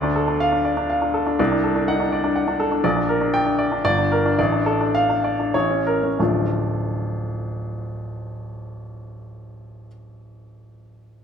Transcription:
0.00 1.35 D2 medium
0.00 0.23 D4 medium
0.00 0.30 D5 medium
0.16 0.55 A4 medium
0.28 0.47 D4 medium
0.40 0.79 F5 medium
0.52 0.72 D4 medium
0.65 1.04 D5 medium
0.77 0.97 D4 medium
0.90 1.29 F5 medium
1.02 1.21 D4 medium
1.14 1.39 A4 medium
1.27 1.39 D4 medium
1.39 2.80 C2 medium
1.39 1.78 D5 medium
1.52 1.71 D4 medium
1.64 2.02 A4 medium
1.76 1.95 D4 medium
1.88 2.00 D#4 medium
1.88 2.26 F#5 medium
2.00 2.19 D4 medium
2.12 2.50 D5 medium
2.24 2.43 D4 medium
2.36 2.74 F#5 medium
2.48 2.67 D4 medium
2.60 2.84 A4 medium
2.72 2.84 D4 medium
2.84 3.81 A#1 medium
2.84 3.23 D5 medium
2.96 3.16 D4 medium
3.09 3.48 A#4 medium
3.21 3.40 D4 medium
3.34 3.74 G5 medium
3.46 3.66 D4 medium
3.59 3.83 D5 medium
3.72 3.84 D4 medium
3.85 4.37 G1 medium
3.85 4.27 D5 loud
3.98 4.19 D4 medium
4.12 4.38 A#4 medium
4.26 4.38 D4 medium
4.39 5.51 A1 medium
4.39 4.83 D5 medium
4.52 4.74 D4 medium
4.66 5.12 A4 medium
4.80 5.03 D4 medium
4.95 5.42 F5 medium
5.10 5.33 D4 medium
5.24 5.54 D5 medium
5.39 5.54 D4 medium
5.54 6.17 A1 medium
5.54 6.06 C#5 medium
5.70 5.96 C#4 medium
5.87 6.19 A#4 medium
6.03 6.19 C#4 medium
6.19 9.87 D1 medium
6.19 9.87 A1 soft
6.19 9.87 F3 soft
6.19 9.87 A3 medium
6.19 9.88 D4 soft
6.19 9.88 F4 soft

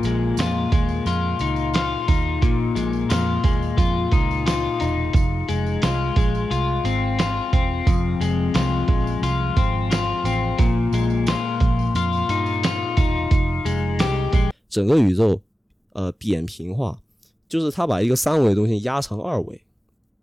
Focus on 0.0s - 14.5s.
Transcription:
0.00 0.31 A#1 loud
0.00 2.41 A#2 medium
0.00 0.38 F4 medium
0.00 tambourine medium
0.04 0.71 G#3 medium
0.04 closed hi-hat medium
0.37 0.65 F2 medium
0.37 1.06 F4 medium
0.37 snare loud
0.37 closed hi-hat medium
0.37 tambourine medium
0.72 0.99 D#2 medium
0.72 2.75 G#3 medium
0.72 kick loud
0.72 closed hi-hat medium
0.72 tambourine soft
0.88 tambourine soft
1.05 1.33 F2 loud
1.05 1.74 F4 medium
1.05 closed hi-hat medium
1.05 tambourine soft
1.39 1.94 C#2 medium
1.39 2.08 D#4 medium
1.39 closed hi-hat medium
1.39 tambourine soft
1.56 tambourine soft
1.73 3.09 F4 medium
1.73 snare loud
1.73 closed hi-hat loud
1.73 tambourine medium
2.08 2.43 D#2 medium
2.08 4.12 D#4 medium
2.08 kick medium
2.08 closed hi-hat medium
2.08 tambourine soft
2.42 2.70 A#1 loud
2.42 5.14 A#2 medium
2.42 kick loud
2.42 closed hi-hat medium
2.42 tambourine medium
2.75 3.03 A#1 medium
2.75 3.44 G#3 medium
2.75 closed hi-hat medium
2.75 tambourine medium
2.93 tambourine soft
3.10 3.38 F2 loud
3.10 3.77 F4 medium
3.10 snare loud
3.10 closed hi-hat medium
3.10 tambourine medium
3.44 3.71 D#2 medium
3.44 5.48 G#3 medium
3.44 kick loud
3.44 closed hi-hat medium
3.44 tambourine soft
3.62 tambourine soft
3.78 4.05 F2 loud
3.78 4.46 F4 medium
3.78 kick medium
3.78 closed hi-hat medium
3.78 tambourine soft
4.12 4.67 C#2 medium
4.12 4.80 D#4 medium
4.12 kick loud
4.12 closed hi-hat medium
4.12 tambourine soft
4.31 tambourine soft
4.46 5.83 F4 medium
4.46 snare loud
4.46 closed hi-hat medium
4.46 tambourine medium
4.80 5.08 E1 medium
4.80 5.86 D#4 medium
4.80 snare soft
4.80 closed hi-hat medium
4.80 tambourine soft
5.13 5.42 F1 loud
5.13 kick loud
5.13 closed hi-hat medium
5.13 tambourine medium
5.49 5.76 F1 loud
5.49 6.17 G#3 medium
5.49 closed hi-hat medium
5.49 tambourine soft
5.66 tambourine soft
5.82 6.10 C2 medium
5.82 6.50 F4 medium
5.82 snare loud
5.82 closed hi-hat medium
5.82 tambourine medium
6.16 6.44 A#1 medium
6.16 8.20 G#3 medium
6.16 kick loud
6.16 closed hi-hat medium
6.16 tambourine soft
6.35 tambourine soft
6.50 6.78 C2 medium
6.50 7.19 F4 medium
6.50 closed hi-hat medium
6.50 tambourine soft
6.84 7.39 G#1 medium
6.84 7.52 C4 medium
6.84 closed hi-hat medium
6.84 tambourine soft
7.19 8.54 F4 medium
7.19 snare loud
7.19 closed hi-hat medium
7.19 tambourine medium
7.53 7.80 E1 medium
7.53 9.57 C4 medium
7.53 kick medium
7.53 closed hi-hat medium
7.53 tambourine soft
7.87 8.14 F1 loud
7.87 10.59 F2 medium
7.87 kick loud
7.87 closed hi-hat medium
7.87 tambourine medium
8.20 8.47 F1 loud
8.20 8.88 G#3 medium
8.20 closed hi-hat medium
8.20 tambourine medium
8.54 8.81 C2 medium
8.54 9.23 F4 medium
8.54 snare loud
8.54 closed hi-hat medium
8.54 tambourine medium
8.88 9.16 A#1 medium
8.88 10.93 G#3 medium
8.88 kick loud
8.88 closed hi-hat medium
8.88 tambourine soft
9.07 tambourine soft
9.22 9.49 C2 medium
9.22 9.90 F4 medium
9.22 closed hi-hat medium
9.22 tambourine medium
9.57 10.11 G#1 medium
9.57 10.24 C4 medium
9.57 kick loud
9.57 closed hi-hat medium
9.57 tambourine soft
9.91 11.28 F4 medium
9.91 snare loud
9.91 closed hi-hat medium
9.91 tambourine medium
10.24 10.52 A1 medium
10.24 10.66 C4 medium
10.24 closed hi-hat medium
10.24 tambourine medium
10.58 10.86 A#1 loud
10.58 13.31 A#2 medium
10.58 kick loud
10.58 closed hi-hat medium
10.58 tambourine medium
10.92 11.33 A#1 loud
10.92 13.65 G#3 medium
10.92 closed hi-hat medium
10.92 tambourine medium
11.10 tambourine soft
11.27 11.96 F4 medium
11.27 snare loud
11.27 closed hi-hat medium
11.27 tambourine medium
11.60 11.88 A#1 loud
11.60 kick loud
11.60 closed hi-hat medium
11.60 tambourine soft
11.79 tambourine soft
11.94 12.22 F2 loud
11.94 12.64 F4 medium
11.94 closed hi-hat medium
11.94 tambourine soft
12.13 tambourine soft
12.28 12.83 G2 medium
12.28 12.97 D#4 medium
12.28 closed hi-hat medium
12.28 tambourine soft
12.46 tambourine soft
12.64 13.99 F4 medium
12.64 snare loud
12.64 closed hi-hat medium
12.64 tambourine medium
12.97 13.25 E1 medium
12.97 14.51 D#4 medium
12.97 kick loud
12.97 closed hi-hat medium
12.97 tambourine soft
13.31 13.59 F1 medium
13.31 kick loud
13.31 closed hi-hat medium
13.31 tambourine medium
13.65 14.01 F1 loud
13.65 14.33 G#3 medium
13.65 closed hi-hat medium
13.65 tambourine medium
13.99 14.27 C2 medium
13.99 14.51 G4 medium
13.99 snare loud
13.99 closed hi-hat medium
13.99 tambourine medium
14.32 14.51 A#1 medium
14.32 14.51 G#3 medium
14.32 kick loud
14.32 closed hi-hat medium
14.32 tambourine soft

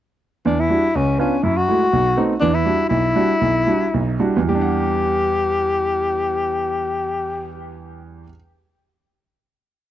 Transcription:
0.45 0.66 E2 medium
0.45 0.61 D4 medium
0.60 0.97 E4 medium
0.70 0.85 G3 soft
0.70 0.85 D4 soft
0.70 0.85 E4 soft
0.70 0.85 F#4 medium
0.95 1.15 C#2 medium
0.95 1.19 C#4 medium
1.18 1.33 B3 medium
1.18 1.34 C#4 medium
1.18 1.45 C#4 medium
1.18 1.34 D4 soft
1.18 1.34 F4 medium
1.43 1.64 F#2 medium
1.43 1.59 E4 medium
1.57 2.30 F#4 medium
1.68 1.83 G#3 medium
1.68 1.83 A3 soft
1.68 1.83 E4 soft
1.68 1.83 F#4 soft
1.93 2.13 B1 medium
2.17 2.32 A3 medium
2.17 2.32 B3 soft
2.17 2.32 C4 medium
2.17 2.32 D#4 medium
2.40 2.62 E2 medium
2.40 2.62 E3 medium
2.40 2.56 D4 medium
2.55 2.89 E4 medium
2.65 2.81 G3 soft
2.65 2.81 D4 soft
2.65 2.81 E4 soft
2.65 2.81 F#4 medium
2.89 3.11 B1 medium
2.89 4.16 E4 medium
3.16 3.31 G3 medium
3.16 3.31 D4 soft
3.16 3.31 E4 soft
3.16 3.31 F#4 medium
3.41 3.63 B1 medium
3.67 3.83 G3 soft
3.67 3.83 D4 soft
3.67 3.83 E4 soft
3.67 3.83 F#4 soft
3.94 4.17 B1 medium
4.20 4.37 G3 medium
4.20 4.37 D4 medium
4.20 4.37 E4 soft
4.20 4.38 F#4 medium
4.36 8.22 E2 medium
4.43 8.26 E3 medium
4.48 8.29 G3 medium
4.48 7.54 G4 medium
4.55 8.32 D4 medium
4.61 8.35 F#5 medium

